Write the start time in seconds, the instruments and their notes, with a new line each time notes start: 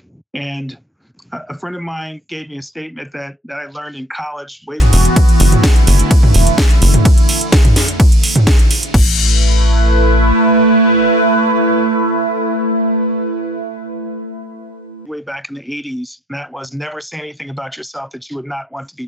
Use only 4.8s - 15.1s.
Already playing: ambient pad E3 B3 F#4
4.81 closed hi-hat, mid tom
4.93 analog synth bass E1, open hi-hat
5.05 closed hi-hat
5.16 ambient pad D3 A3 E4, kick, closed hi-hat, ride
5.29 closed hi-hat
5.40 analog synth bass F#1, open hi-hat
5.52 closed hi-hat, mid tom
5.63 kick, snare, closed hi-hat, ride
5.76 closed hi-hat
5.87 analog synth bass F#1, open hi-hat
5.99 closed hi-hat
6.11 kick, closed hi-hat, ride
6.23 mid tom
6.34 analog synth bass E1, open hi-hat
6.47 closed hi-hat
6.58 kick, snare, closed hi-hat, ride
6.70 closed hi-hat
6.82 analog synth bass F#1, open hi-hat
6.94 closed hi-hat, mid tom
7.05 kick, closed hi-hat, ride
7.18 closed hi-hat
7.29 open hi-hat
7.41 closed hi-hat
7.52 kick, snare, closed hi-hat, ride
7.65 closed hi-hat, mid tom
7.76 snare, open hi-hat
7.88 closed hi-hat
8.00 kick, closed hi-hat, ride
8.12 closed hi-hat
8.23 open hi-hat
8.36 closed hi-hat, mid tom
8.47 kick, snare, closed hi-hat, ride
8.59 closed hi-hat
8.71 open hi-hat
8.83 closed hi-hat
8.94 analog synth bass A1, ambient pad A3 E4 B4, kick, crash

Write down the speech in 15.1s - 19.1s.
way back in the 80s. And that was never say anything about yourself that you would not want to be